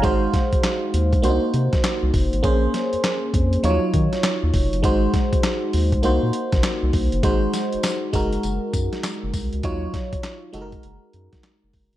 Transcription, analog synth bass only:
X:1
M:4/4
L:1/16
Q:"Swing 16ths" 1/4=100
K:Abmix
V:1 name="Analog synth bass" clef=bass
A,,,2 z E,, z2 E,,2 C,, z C, z2 C,, G,,, A,,, | B,,,2 z F,, z2 F,,2 E,, z E, z2 E,, F,,, G,,, | A,,,2 z E,, z2 E,,2 C,, B,, z B,,, z C,, C,, G,,, | A,,,2 z G,,, z2 G,,,2 G,,, z G,, z2 G,,, C,, D,, |
E,,2 z G,,, z2 G,,,2 G,,, z G,, z2 G,,, G,,, F,,, |]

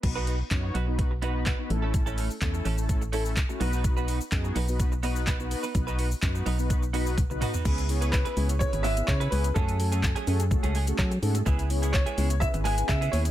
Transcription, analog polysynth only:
X:1
M:4/4
L:1/16
Q:1/4=126
K:Bmix
V:1 name="Analog polysynth"
[B,DFB]3 z [B,DFc]2 z [B,DFB]2 z [B,DFB]2 z [B,DFB] [A,CEA]2- | [A,CEA]3 z [A,CEA]2 z [A,CEA]2 z [A,CEA]2 z [A,CEF] [B,DFB]2- | [B,DFB]3 z [B,DFG]2 z [B,DFB]2 z [B,DFB]2 z [B,DFB]2 z | [B,DFB]3 z [B,DFB]2 z [B,DFB]2 z [B,DFB]2 z [B,DFB]2 z |
[B,CEGB] z [B,CEGc]3 z [B,CEGc] z [B,CEGB]2 z [B,CEGB]2 z [B,CEGB] z | [A,CFGA] z [A,CFAg]3 z [A,CFGA] z [A,CFGA]2 z [A,CFGA]2 z [A,CFGA] z | [B,CEGB] z [B,CEGc]3 z [B,CEGc] z [B,CEGB]2 z [B,CEGB]2 z [B,CEGc] z |]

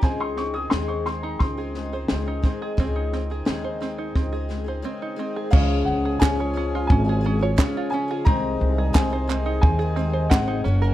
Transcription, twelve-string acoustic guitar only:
X:1
M:4/4
L:1/16
Q:1/4=88
K:Abmix
V:1 name="Twelve-string acoustic guitar"
[D,A,CEA]3 [CEA] [D,A,CEA]2 [A,CEA]3 [CEA] [A,CEA] [CEA] [D,A,CEA]2 [A,CEA]2 | [D,A,CEA]3 [CEA] [D,A,CEA]2 [A,CEA]3 [CEA] [A,CEA] [CEA] [D,A,CEA]2 [A,CEA]2 | [D,A,DA]4 [D,A,DFA] [DFA] [A,DFA]3 [DFA] [A,DFA] [DFA] [D,A,DFA]2 [A,DFA] [DFA] | [C,E,A,CEA]4 [C,E,A,CEA] [A,CEA] [A,CEA]3 [A,CEA] [A,CEA]2 [C,E,A,CEA]2 [G,DGB] [DGB] |]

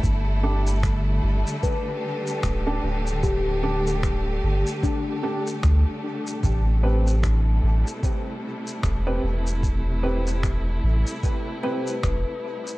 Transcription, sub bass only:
X:1
M:4/4
L:1/8
Q:"Swing 16ths" 1/4=75
K:Am
V:1 name="Sub bass" clef=bass
G,,,3 G,,, z2 D,,, D,,,- | D,,,3 G,,, z2 D,, z | A,,,3 A,,, z2 E,,, E,,,- | E,,,3 A,,, z2 E,,, z |]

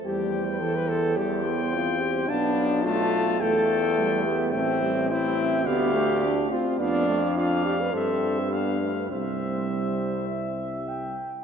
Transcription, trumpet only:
X:1
M:4/4
L:1/8
Q:1/4=106
K:C
V:1 name="Trumpet"
g4 g4 | a2 a2 g4 | g2 g2 f3 z | f2 f2 e2 f2 |
e6- e z |]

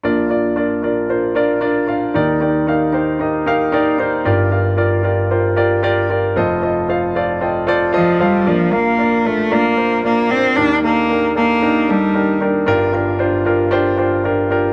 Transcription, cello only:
X:1
M:4/4
L:1/8
Q:1/4=114
K:Bb
V:1 name="Cello"
z8 | z8 | z8 | z6 F, G, |
F, B,2 A, B,2 B, C | D B,2 B,2 G,2 z | z8 |]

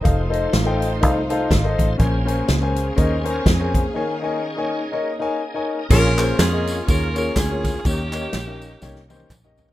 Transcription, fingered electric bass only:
X:1
M:4/4
L:1/8
Q:"Swing" 1/4=123
K:Bbdor
V:1 name="Fingered electric bass" clef=bass
F,,,2 =A,,,2 C,,2 _A,,, =A,,, | B,,,2 D,,2 E,,2 F,,2 | z8 | B,,,2 F,,2 E,,2 =D,,2 |
E,,2 B,,,2 C,,2 B,,,2 |]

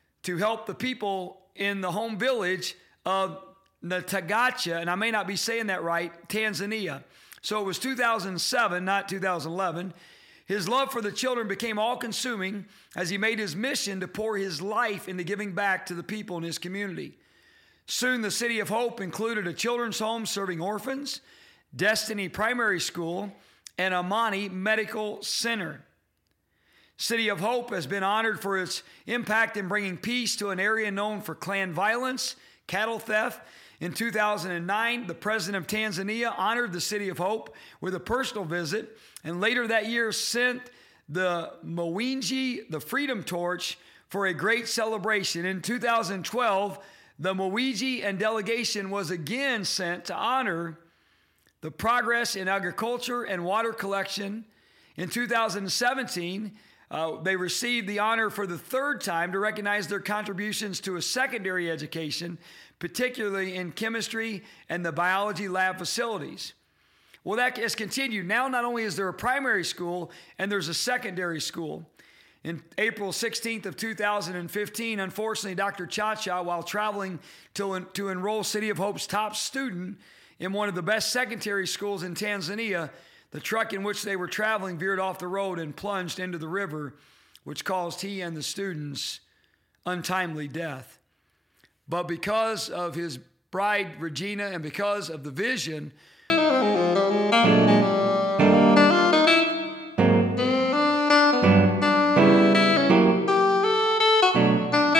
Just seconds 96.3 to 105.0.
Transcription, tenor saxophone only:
X:1
M:4/4
L:1/8
Q:"Swing" 1/4=165
K:Bphr
V:1 name="Tenor saxophone"
(3_E C _A, =F, G, A, _B, =A, _A, | G,3 A, _B, D =F _E | E z4 z C2 | D2 D B, z2 D2 |
E2 E ^C z2 G2 | A2 A F z2 D E |]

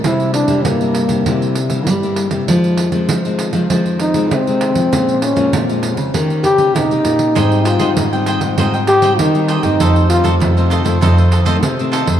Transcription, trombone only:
X:1
M:4/4
L:1/8
Q:1/4=98
K:Fphr
V:1 name="Trombone"
=E =D B,3 z3 | z4 z E C2- | C D z3 =G E2- | E F z3 =G E2- |
E F z6 |]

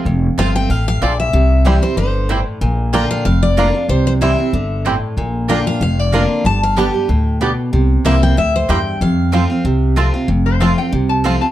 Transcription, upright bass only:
X:1
M:4/4
L:1/8
Q:"Swing" 1/4=188
K:F
V:1 name="Upright bass" clef=bass
F,,,2 G,,,2 A,,,2 B,,,2 | C,,4 G,,,4 | B,,,4 F,,,4 | C,,4 G,,,4 |
B,,,4 F,,,4 | G,,,4 D,,4 | C,,2 C,,2 D,,2 E,,2 | F,,4 C,,4 |
F,,,4 C,,4 |]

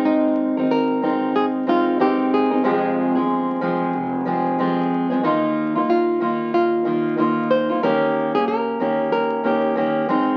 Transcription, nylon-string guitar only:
X:1
M:4/4
L:1/16
Q:"Swing 16ths" 1/4=93
K:Ebmix
V:1 name="Nylon-string guitar"
E4 B4 A2 F2 G2 A2 | A12- A2 z2 | E4 F4 F6 c2 | B3 A B4 B4 z4 |]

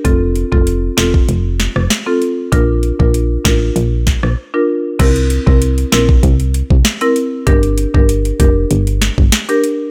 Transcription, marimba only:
X:1
M:4/4
L:1/16
Q:1/4=97
K:Cmix
V:1 name="Marimba"
[CFA] z2 [CFA]3 [CFA]2 z4 z [CFA] z2 | [DFB] z2 [DFB]3 [DFB]2 z4 z [DFB] z2 | [CEB] z2 [CEB]3 [CEB]2 z4 z [CEB] z2 | [DGB] z2 [DGB]3 [DGB]2 z4 z [DGB] z2 |]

